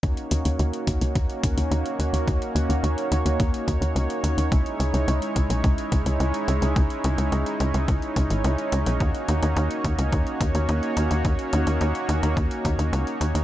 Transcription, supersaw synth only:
0.03 A#3 C#4 D#4 F#4 C#5
4.52 G#3 C#4 E4
9.00 A#3 F#4 C#5

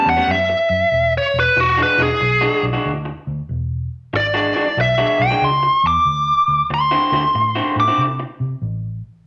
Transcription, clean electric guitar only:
0.17 A2 G3 B3 C#4
0.49 muted clean electric guitar stroke
1.56 muted clean electric guitar stroke
1.77 E3 G#3 D4 F#4
1.98 E3 G#3 D4 F#4
2.10 muted clean electric guitar stroke
2.20 muted clean electric guitar stroke
2.41 E3 G#3 D4 F#4
2.73 E3 G#3 D4 F#4
3.05 muted clean electric guitar stroke
4.13 muted clean electric guitar stroke
4.34 E3 G#3 D4 F#4
4.55 E3 G#3 D4 F#4
4.66 muted clean electric guitar stroke
4.78 muted clean electric guitar stroke
4.98 E3 G#3 D4 F#4
5.30 E3 G#3 D4 F#4
5.63 muted clean electric guitar stroke
6.70 muted clean electric guitar stroke
6.91 D3 C4 E4 F#4
7.12 D3 C4 E4 F#4
7.24 muted clean electric guitar stroke
7.35 muted clean electric guitar stroke
7.55 D3 C4 E4 F#4
7.88 D3 C4 E4 F#4
8.20 muted clean electric guitar stroke

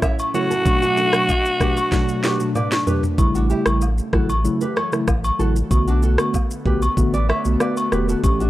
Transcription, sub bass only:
3.18 A1
3.66 A1
4.13 A1
5.08 A1
5.39 A1
5.71 B1
6.65 B1
6.97 A1
7.45 B1
7.92 E1
8.24 A1

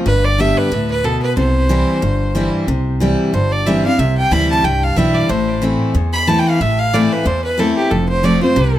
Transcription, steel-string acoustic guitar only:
0.06 G2
0.38 D3 G3 B3 G4
0.72 A2
1.04 B2
1.37 C3
1.69 E3 G3 C4 E4
2.02 G2
2.35 E3 G3 C4 E4
2.68 C3
3.00 E3 G3 C4 E4
3.34 G2
3.67 E3 G3 C4 E4
3.85 C4 E4
3.99 C3
4.31 E3 G3 C4 E4
4.65 G2
4.96 E3 G3 C4 E4
5.29 A2
5.62 E3 A3 C4 E4
5.95 E2
6.27 E3 A3 C4 E4
6.61 A2
6.93 E3 A3 C4 E4
7.26 E2
7.58 E3 A3 C4 E4
7.91 F2
8.23 F3 A3 C4 F4
8.41 C4 F4
8.56 C3

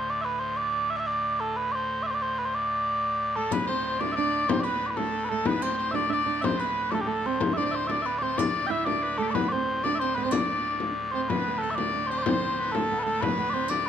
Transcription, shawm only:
3.35 A4
3.53 B4
3.67 C5
3.99 D5
4.16 D5
4.50 C5
4.63 B4
4.96 A4
5.31 A4
5.46 B4
5.62 C5
5.78 C5
5.94 D5
6.12 D5
6.44 C5
6.58 B4
6.91 A4
7.06 A4
7.57 C5 D5
7.66 D5
7.72 C5
7.88 D5
8.17 D5
8.22 C5
8.37 D5
8.68 E5
8.87 D5
9.03 B4
9.18 A4
9.22 G4
9.28 A4
9.34 B4
9.84 D5
10.00 C5
10.16 B4
10.24 C5
10.31 D5
11.14 C5
11.30 B4
11.62 A4
11.78 D5
12.10 C5
12.27 C5
12.59 B4
12.75 A4
13.06 A4
13.24 B4
13.70 D5

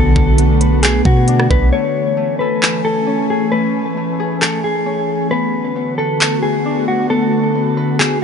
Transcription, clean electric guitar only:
Already playing: A4
0.83 G#4
1.06 F#4
1.50 B4
1.73 C#5
2.39 B4
2.85 A4
3.30 G#4
3.52 B4
4.42 A4
4.64 G#4
5.31 B4
5.98 A4
6.43 G#4
6.88 F#4
7.10 A4
7.99 G#4

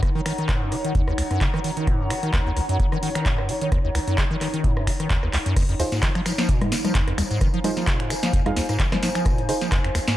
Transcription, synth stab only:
5.80 D#4 F4 G#4 C5
7.64 D#4 F4 G#4 C5
8.46 D#4 F4 G#4 F5
9.49 D#4 F4 G#4 C5

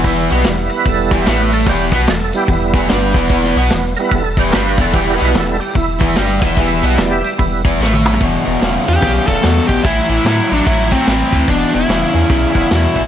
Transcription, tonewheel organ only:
Already playing: E4
0.30 G3 B3 E4
0.70 A#4
0.74 B4
0.88 A4
1.15 G4
1.26 G3 B3 E4 A#4
1.30 B4
1.54 A4
1.69 G4
1.92 A#4 B4
2.10 A4
2.34 G3 B3 E4 G4
2.52 G3 E4
3.97 G3 B3 E4 A#4
4.01 B4
4.15 A4
4.39 G4
4.50 A#4
4.55 B4
4.81 A4
4.93 G3 B3 E4 G4
5.14 A#4
5.19 B4
5.35 A4
5.60 G4
5.77 E4
6.42 D#5
6.47 E5
6.59 G3 B3 E4
6.88 E5
7.01 D5
7.11 G4 E5
7.38 G3 B3 E4

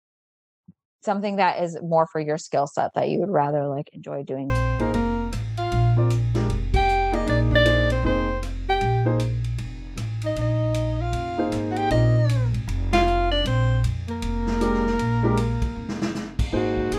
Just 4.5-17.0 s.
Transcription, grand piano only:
4.79 A#3 D#4 G#4 C5
5.96 C4 F4 A#4 D5
6.34 G#3 D4 G4 A#4
7.12 A#3 D#4 G#4 D5
7.65 A#3 D#4 G#4 C5
8.04 A#3 D#4 G#4 C5
9.05 A#3 D#4 G#4 C5
11.37 A#3 D#4 G#4 C5
11.90 C4 F4 A#4 D5
14.60 G#3 D4 G4 A#4
15.23 G#3 D4 G4 A#4
16.52 A#3 D#4 G#4 C5

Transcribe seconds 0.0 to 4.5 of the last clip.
something that is more for your skill set that you would rather like enjoy doing